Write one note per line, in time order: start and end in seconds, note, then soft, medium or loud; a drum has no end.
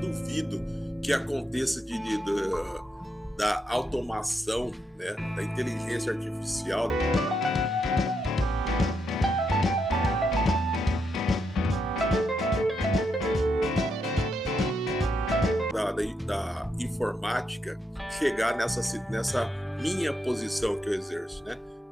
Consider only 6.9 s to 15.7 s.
6.90 7.45 C4 medium
6.90 7.46 E4 medium
6.90 7.46 F#4 loud
6.90 7.14 B4 medium
7.00 7.13 D2 loud
7.00 7.23 D3 medium
7.00 7.23 F#3 medium
7.00 7.23 C4 medium
7.00 7.23 E4 medium
7.00 snare soft
7.00 ride medium
7.13 7.52 A2 medium
7.13 7.29 D5 medium
7.13 kick medium
7.13 snare loud
7.13 ride loud
7.31 7.43 F#5 medium
7.41 7.64 D3 medium
7.41 7.64 F#3 medium
7.41 7.64 C4 medium
7.41 7.64 E4 medium
7.41 snare soft
7.41 ride medium
7.45 8.24 F#5 loud
7.55 7.81 A2 medium
7.55 kick medium
7.55 snare soft
7.55 ride medium
7.83 7.96 C3 loud
7.83 8.06 D3 medium
7.83 8.06 F#3 medium
7.83 8.06 C4 loud
7.83 8.05 E4 medium
7.83 snare soft
7.83 ride medium
7.97 8.22 B2 medium
7.97 kick medium
7.97 snare loud
7.97 ride medium
8.24 8.37 A2 loud
8.24 8.39 D3 medium
8.24 8.39 F#3 medium
8.24 8.39 C4 medium
8.24 8.39 E4 medium
8.24 snare soft
8.24 ride medium
8.38 8.64 A1 medium
8.38 8.91 B3 loud
8.38 8.92 C#4 medium
8.38 8.92 G4 loud
8.38 kick medium
8.38 snare soft
8.38 ride medium
8.66 8.78 A1 medium
8.66 8.89 A2 medium
8.66 8.89 G3 medium
8.66 8.89 B3 loud
8.66 8.89 C#4 loud
8.66 snare soft
8.66 ride medium
8.79 9.17 E2 medium
8.79 kick loud
8.79 snare loud
8.79 ride medium
9.08 9.30 A2 medium
9.08 9.30 G3 medium
9.08 9.30 B3 medium
9.08 9.29 C#4 medium
9.08 snare soft
9.08 ride medium
9.21 9.46 E2 medium
9.21 9.38 G5 loud
9.21 kick medium
9.21 snare soft
9.21 ride medium
9.38 9.50 E5 medium
9.48 9.62 G2 loud
9.48 9.71 A2 medium
9.48 9.71 G3 medium
9.48 9.71 B3 medium
9.48 9.71 C#4 loud
9.48 9.64 A5 loud
9.48 snare soft
9.48 ride medium
9.63 9.78 G5 medium
9.63 kick medium
9.63 snare loud
9.63 ride medium
9.78 9.90 E5 medium
9.90 10.02 E2 medium
9.90 10.12 A2 medium
9.90 10.12 G3 medium
9.90 10.12 B3 medium
9.90 10.37 B3 medium
9.90 10.12 C#4 medium
9.90 10.38 C#4 medium
9.90 10.38 G4 medium
9.90 10.06 A5 medium
9.90 snare soft
9.90 ride medium
10.04 10.29 A1 medium
10.04 10.19 G5 loud
10.04 kick medium
10.04 snare soft
10.04 ride medium
10.22 10.33 E5 medium
10.32 10.44 A1 medium
10.32 10.54 A2 medium
10.32 10.54 G3 medium
10.32 10.54 B3 medium
10.32 10.54 C#4 loud
10.32 snare soft
10.32 ride medium
10.37 10.47 A5 loud
10.46 10.83 E2 loud
10.46 10.74 A5 loud
10.46 kick medium
10.46 snare loud
10.46 ride medium
10.73 10.95 A2 medium
10.73 10.95 G3 medium
10.73 10.95 B3 medium
10.73 10.95 C#4 medium
10.73 snare soft
10.73 ride medium
10.86 11.12 E2 loud
10.86 kick loud
10.86 snare soft
10.86 ride medium
11.14 11.27 G2 loud
11.14 11.37 A2 medium
11.14 11.37 G3 medium
11.14 11.36 B3 medium
11.14 11.36 C#4 loud
11.14 snare soft
11.14 ride medium
11.28 11.53 F#2 loud
11.28 kick medium
11.28 snare loud
11.28 ride medium
11.56 11.68 E2 loud
11.56 11.70 A2 medium
11.56 11.70 G3 medium
11.56 11.69 B3 medium
11.56 11.69 C#4 medium
11.56 high tom medium
11.65 floor tom medium
11.69 11.95 A1 medium
11.69 12.22 B3 medium
11.69 12.22 C#4 medium
11.69 12.22 G4 loud
11.69 kick medium
11.69 snare soft
11.69 closed hi-hat medium
11.96 12.09 A1 medium
11.96 12.19 A2 medium
11.96 12.19 G3 medium
11.96 12.19 B3 medium
11.96 12.18 C#4 medium
11.96 snare soft
11.96 closed hi-hat medium
12.01 12.12 E5 medium
12.10 12.48 E2 medium
12.10 12.25 A4 medium
12.10 kick medium
12.10 snare loud
12.10 closed hi-hat medium
12.29 12.40 C5 medium
12.38 12.61 A2 medium
12.38 12.60 G3 medium
12.38 12.61 B3 medium
12.38 12.60 C#4 medium
12.38 12.53 E5 medium
12.38 snare soft
12.38 closed hi-hat medium
12.52 12.77 E2 medium
12.52 kick medium
12.52 snare soft
12.52 closed hi-hat medium
12.57 12.69 A4 medium
12.69 12.81 C5 medium
12.78 12.93 G2 medium
12.78 13.02 A2 medium
12.78 13.02 G3 medium
12.78 13.01 B3 medium
12.78 13.01 C#4 medium
12.78 snare soft
12.78 closed hi-hat medium
12.84 12.95 E5 medium
12.93 13.19 F#2 medium
12.93 kick medium
12.93 snare loud
12.93 closed hi-hat medium
12.98 13.09 A4 medium
13.14 13.25 C5 medium
13.20 13.33 C#2 medium
13.20 13.35 A2 medium
13.20 13.35 G3 medium
13.20 13.35 B3 medium
13.20 13.34 C#4 medium
13.20 13.35 C#4 medium
13.20 13.34 E4 medium
13.20 snare soft
13.20 closed hi-hat medium
13.25 13.63 A4 medium
13.34 13.60 D2 medium
13.34 14.07 C4 medium
13.34 14.07 E4 medium
13.34 14.07 F#4 medium
13.34 kick medium
13.34 snare soft
13.34 closed hi-hat medium
13.62 13.75 D2 medium
13.62 13.85 D3 medium
13.62 13.85 C4 medium
13.62 13.85 E4 medium
13.62 13.84 F#4 medium
13.62 snare soft
13.62 closed hi-hat medium
13.76 14.14 A2 medium
13.76 13.91 E5 medium
13.76 kick medium
13.76 snare loud
13.76 closed hi-hat medium
13.91 14.03 D5 medium
14.03 14.27 D3 medium
14.03 14.26 C4 medium
14.03 14.26 E4 medium
14.03 14.26 F#4 medium
14.03 14.17 C5 medium
14.03 snare soft
14.03 closed hi-hat medium
14.17 14.43 A2 medium
14.17 14.31 A4 medium
14.17 kick medium
14.17 snare soft
14.17 closed hi-hat medium
14.32 14.46 C5 medium
14.45 14.58 C3 medium
14.45 14.68 D3 medium
14.45 14.68 C4 medium
14.45 14.68 E4 medium
14.45 14.68 F#4 medium
14.45 14.60 A4 medium
14.45 snare soft
14.45 closed hi-hat medium
14.58 14.85 B2 medium
14.58 15.00 F#4 loud
14.58 kick medium
14.58 snare loud
14.58 closed hi-hat medium
14.87 14.99 G#1 medium
14.87 15.01 D3 medium
14.87 15.01 C4 medium
14.87 15.01 E4 medium
14.87 15.01 F#4 medium
14.87 snare soft
14.87 closed hi-hat medium
15.00 15.26 A1 medium
15.00 15.54 B3 medium
15.00 15.54 C#4 medium
15.00 15.54 G4 loud
15.00 kick medium
15.00 snare soft
15.00 closed hi-hat medium
15.27 15.41 A1 medium
15.27 15.51 A2 medium
15.27 15.51 G3 medium
15.27 15.50 B3 medium
15.27 15.50 C#4 medium
15.27 snare soft
15.27 closed hi-hat medium
15.32 15.44 E5 medium
15.42 15.71 E2 medium
15.42 kick medium
15.42 snare loud
15.42 closed hi-hat medium
15.46 15.58 A4 medium
15.60 15.71 C5 medium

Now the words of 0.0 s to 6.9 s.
duvido que aconteça de, de, de da automação, né, da inteligência artificial,